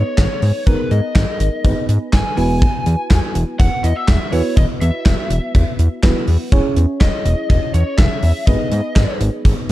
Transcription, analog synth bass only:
0.18 G#1
0.42 G#2
0.67 G#1
0.91 G#2
1.15 G#1
1.40 G#1
1.65 G#1
1.89 G#2
2.13 G#1
2.38 E1
2.86 E2
3.11 E1
3.35 E1
3.60 E1
3.84 E2
4.08 E1
4.33 E2
4.57 E1
4.81 E2
5.06 E1
5.30 E1
5.55 E1
5.79 E2
6.03 E1
6.28 E2
6.52 E1
6.77 E2
7.01 E1
7.25 E1
7.50 E1
7.74 E2
7.99 E1
8.23 E2
8.47 G#1
8.72 G#2
8.96 G#1
9.20 G#1
9.45 G#1

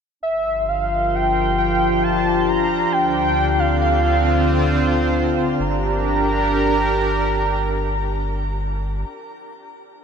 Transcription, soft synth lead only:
0.23 E5
0.69 F5
1.15 G5
1.58 G5
2.03 A5
2.48 A#5
2.92 G5
3.59 F5
3.82 F5
5.60 A#5

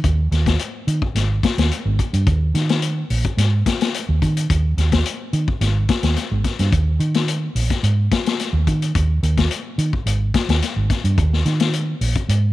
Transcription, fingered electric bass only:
0.04 D#2
0.32 D#2
0.87 D#3
1.15 G#1
1.58 D#2
1.85 G#1
2.13 G2
2.27 D#2
2.55 D#3
3.10 A#1
3.37 G#2
4.09 D#2
4.22 D#3
4.50 D#2
4.77 D#2
5.33 D#3
5.61 G#1
6.03 D#2
6.31 G#1
6.59 G2
6.72 D#2
7.00 D#3
7.55 A#1
7.83 G#2
8.53 D#2
8.67 D#3
8.95 D#2
9.23 D#2
9.78 D#3
10.06 G#1
10.49 D#2
10.76 G#1
11.04 G2
11.18 D#2
11.46 D#3
12.01 A#1
12.29 G#2

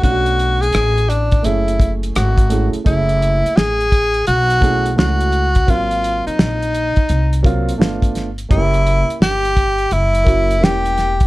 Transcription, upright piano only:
0.02 A3 C#4 D4 F4
0.11 F#4
1.43 A3 C#4 E4 G#4
2.49 A3 C#4 E4 G#4
2.84 A3 C#4 E4 G#4
4.61 A3 C#4 E4 G#4
4.96 A3 C#4 E4 F#4
5.67 F#3 A#3 C4 F4
7.43 F#3 A#3 C4 F4
7.78 A3 B3 D4 F4
8.49 A3 C#4 E4 G4
8.55 A#3
10.24 A#3 C#4 E4 F#4
10.59 A#3 C#4 E4 G4

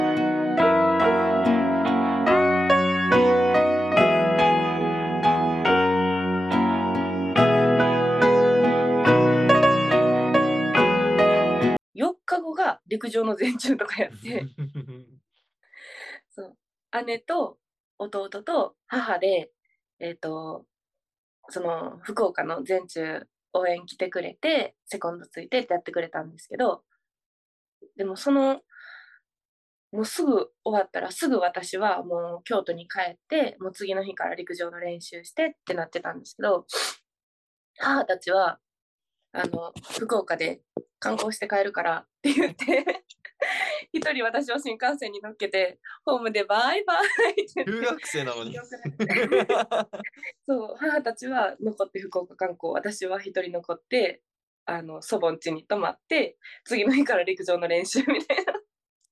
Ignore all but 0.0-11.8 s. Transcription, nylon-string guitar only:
Already playing: D#3 D#4 F#4
0.17 F#4
0.59 F#2
1.45 A#3 C#4 E4
1.87 C#4
2.28 F#2
3.13 B3 D#4 F#4
3.55 D#4
3.98 E2 E3 G#3 B3 F#4
5.24 E2
5.66 F#2
6.52 A#3 C#4 E4
6.95 C#4
7.37 B2 E3 G#3 B3 G#4
8.22 G#3 B3 G#4
8.64 B3
9.06 B2 D#3 B3 D#4 F#4
9.91 B3 D#4 F#4
10.35 D#4
10.77 E2 E3 G#3 B3 F#4
11.61 G#3 B3 F#4

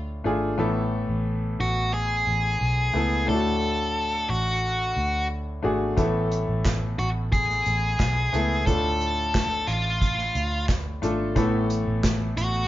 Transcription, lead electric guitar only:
1.60 F#4
1.94 G#4
3.29 A4
4.30 F#4
6.99 F#4
7.32 G#4
8.66 A4
9.67 F4
12.37 F#4

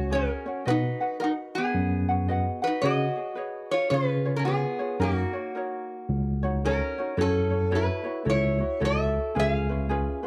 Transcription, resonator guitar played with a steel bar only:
Already playing: F#4
0.12 C#4 A#4
0.68 D#4 B4
1.20 D#4 A#4
1.55 B3 G#4
2.64 D#4 B4
2.82 F#4 D#5
3.71 F4 C#5
3.90 F4 C5
4.08 B4
4.36 C#4 A#4
4.45 B3 G#4
5.02 A#3 F#4
6.65 C#4 A#4
7.21 C#4 A4
7.75 E4 B4
8.30 E4 C#5
8.85 A4 E5
9.39 G#4 F5

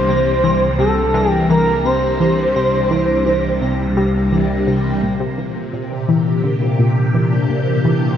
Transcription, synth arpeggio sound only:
0.08 C3
0.44 E3
0.79 C3
1.14 E3
1.50 E3
1.85 C3
2.20 E3
2.56 C3
2.91 E3
3.26 E3
3.62 C3
3.97 G3
4.32 E3
4.67 C3
5.03 A#2
5.38 E3
5.73 A#2
6.09 E3
6.44 D3
6.79 A#2
7.14 E3
7.50 A#2
7.85 E3

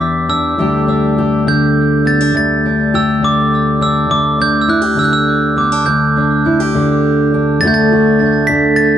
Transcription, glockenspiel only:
Already playing: D6
0.30 E6
1.48 G6
2.07 A6
2.37 A6
2.95 E6
3.24 D6
3.82 E6
4.11 D6
4.42 G6
4.62 E6
4.70 F#6
4.99 E6
5.04 F#6
5.13 E6
5.58 D6
5.86 G6
7.61 A6
7.68 G6
7.74 A6
8.47 B6
8.76 A6

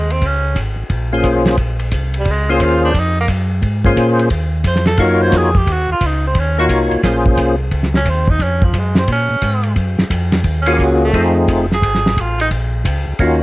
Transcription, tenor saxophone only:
Already playing: G#3
0.11 C4
0.26 C#4
2.19 G3
2.31 G#3
2.51 C4
2.64 F4
2.85 D4
2.99 D#4
3.21 A#3
4.68 C5
4.87 A4
5.03 A#4
5.22 C5
5.37 G#4
5.57 G4
5.72 F#4
5.92 F4
6.06 D#4
6.27 C4
6.39 C#4
6.59 F#4
7.96 C#4
8.09 C4
8.30 D#4
8.42 C#4
8.64 F3
8.78 G#3
8.98 C4
9.12 C#4
10.62 C#4
10.73 A#3
10.84 F#3
11.04 A3
11.74 G#4
12.21 F4
12.41 D#4

